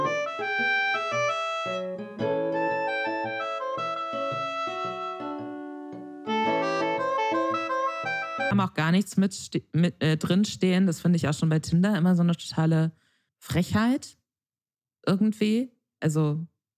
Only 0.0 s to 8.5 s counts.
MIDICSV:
0, 0, Header, 1, 3, 480
1, 0, Start_track
1, 0, Key_signature, 3, "major"
1, 0, Tempo, 533333
1, 36, Time_signature, 4, 2, 24, 8
1, 7657, End_track
2, 0, Start_track
2, 0, Title_t, "Harmonica"
2, 0, Program_c, 0, 22
2, 59, Note_on_c, 0, 74, 105
2, 203, Note_off_c, 0, 74, 0
2, 235, Note_on_c, 0, 76, 92
2, 383, Note_on_c, 0, 79, 120
2, 396, Note_off_c, 0, 76, 0
2, 863, Note_on_c, 0, 76, 106
2, 876, Note_off_c, 0, 79, 0
2, 1015, Note_on_c, 0, 74, 115
2, 1029, Note_off_c, 0, 76, 0
2, 1164, Note_on_c, 0, 76, 108
2, 1177, Note_off_c, 0, 74, 0
2, 1625, Note_off_c, 0, 76, 0
2, 2290, Note_on_c, 0, 81, 91
2, 2598, Note_on_c, 0, 79, 97
2, 2612, Note_off_c, 0, 81, 0
2, 2763, Note_on_c, 0, 81, 80
2, 2777, Note_off_c, 0, 79, 0
2, 2927, Note_on_c, 0, 79, 89
2, 2941, Note_off_c, 0, 81, 0
2, 3075, Note_on_c, 0, 76, 89
2, 3089, Note_off_c, 0, 79, 0
2, 3231, Note_off_c, 0, 76, 0
2, 3243, Note_on_c, 0, 72, 86
2, 3395, Note_off_c, 0, 72, 0
2, 3402, Note_on_c, 0, 76, 90
2, 3554, Note_off_c, 0, 76, 0
2, 3569, Note_on_c, 0, 76, 89
2, 4967, Note_off_c, 0, 76, 0
2, 5648, Note_on_c, 0, 69, 103
2, 5964, Note_on_c, 0, 67, 94
2, 5978, Note_off_c, 0, 69, 0
2, 6134, Note_on_c, 0, 69, 92
2, 6148, Note_off_c, 0, 67, 0
2, 6281, Note_off_c, 0, 69, 0
2, 6288, Note_on_c, 0, 72, 83
2, 6438, Note_off_c, 0, 72, 0
2, 6462, Note_on_c, 0, 69, 101
2, 6599, Note_off_c, 0, 69, 0
2, 6604, Note_on_c, 0, 72, 80
2, 6756, Note_off_c, 0, 72, 0
2, 6784, Note_on_c, 0, 76, 91
2, 6920, Note_off_c, 0, 76, 0
2, 6925, Note_on_c, 0, 72, 89
2, 7096, Note_on_c, 0, 76, 88
2, 7110, Note_off_c, 0, 72, 0
2, 7242, Note_off_c, 0, 76, 0
2, 7247, Note_on_c, 0, 79, 77
2, 7415, Note_on_c, 0, 76, 77
2, 7428, Note_off_c, 0, 79, 0
2, 7551, Note_off_c, 0, 76, 0
2, 7556, Note_on_c, 0, 79, 87
2, 7657, Note_off_c, 0, 79, 0
2, 7657, End_track
3, 0, Start_track
3, 0, Title_t, "Steel-string acoustic guitar"
3, 0, Program_c, 1, 25
3, 41, Note_on_c, 1, 52, 83
3, 349, Note_on_c, 1, 68, 66
3, 484, Note_off_c, 1, 52, 0
3, 526, Note_on_c, 1, 59, 72
3, 826, Note_off_c, 1, 68, 0
3, 847, Note_on_c, 1, 68, 67
3, 967, Note_off_c, 1, 59, 0
3, 1003, Note_on_c, 1, 47, 66
3, 1445, Note_off_c, 1, 47, 0
3, 1490, Note_on_c, 1, 54, 70
3, 1782, Note_off_c, 1, 54, 0
3, 1785, Note_on_c, 1, 56, 67
3, 1947, Note_off_c, 1, 68, 0
3, 1956, Note_off_c, 1, 56, 0
3, 1968, Note_on_c, 1, 45, 79
3, 1973, Note_on_c, 1, 52, 68
3, 1980, Note_on_c, 1, 61, 66
3, 1984, Note_on_c, 1, 64, 66
3, 1995, Note_on_c, 1, 69, 73
3, 2267, Note_off_c, 1, 69, 0
3, 2270, Note_on_c, 1, 69, 62
3, 2407, Note_off_c, 1, 45, 0
3, 2427, Note_off_c, 1, 52, 0
3, 2438, Note_on_c, 1, 52, 66
3, 2746, Note_off_c, 1, 64, 0
3, 2757, Note_on_c, 1, 64, 60
3, 2883, Note_off_c, 1, 52, 0
3, 2911, Note_on_c, 1, 45, 51
3, 3359, Note_off_c, 1, 45, 0
3, 3394, Note_on_c, 1, 52, 60
3, 3704, Note_off_c, 1, 61, 0
3, 3715, Note_on_c, 1, 61, 60
3, 3841, Note_off_c, 1, 52, 0
3, 3861, Note_off_c, 1, 61, 0
3, 3862, Note_off_c, 1, 64, 0
3, 3881, Note_on_c, 1, 50, 77
3, 4199, Note_off_c, 1, 69, 0
3, 4203, Note_on_c, 1, 66, 56
3, 4325, Note_off_c, 1, 50, 0
3, 4359, Note_on_c, 1, 54, 64
3, 4678, Note_on_c, 1, 62, 58
3, 4803, Note_off_c, 1, 54, 0
3, 4847, Note_on_c, 1, 45, 61
3, 5287, Note_off_c, 1, 45, 0
3, 5332, Note_on_c, 1, 54, 70
3, 5638, Note_on_c, 1, 57, 58
3, 5770, Note_off_c, 1, 54, 0
3, 5783, Note_off_c, 1, 62, 0
3, 5797, Note_on_c, 1, 45, 73
3, 5806, Note_off_c, 1, 66, 0
3, 5810, Note_off_c, 1, 57, 0
3, 5811, Note_on_c, 1, 52, 65
3, 5814, Note_on_c, 1, 61, 69
3, 5819, Note_on_c, 1, 64, 67
3, 6112, Note_off_c, 1, 64, 0
3, 6116, Note_on_c, 1, 64, 58
3, 6243, Note_off_c, 1, 45, 0
3, 6273, Note_off_c, 1, 52, 0
3, 6277, Note_on_c, 1, 52, 62
3, 6578, Note_off_c, 1, 64, 0
3, 6582, Note_on_c, 1, 64, 63
3, 6722, Note_off_c, 1, 52, 0
3, 6747, Note_on_c, 1, 45, 56
3, 7198, Note_off_c, 1, 45, 0
3, 7230, Note_on_c, 1, 52, 68
3, 7532, Note_off_c, 1, 61, 0
3, 7543, Note_on_c, 1, 61, 60
3, 7657, Note_off_c, 1, 52, 0
3, 7657, Note_off_c, 1, 61, 0
3, 7657, Note_off_c, 1, 64, 0
3, 7657, End_track
0, 0, End_of_file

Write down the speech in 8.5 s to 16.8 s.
haben auch gar nichts mit, mit äh, drinstehen. Das finde ich auch schon bei Tinder immer so eine totale Frechheit irgendwie. Also,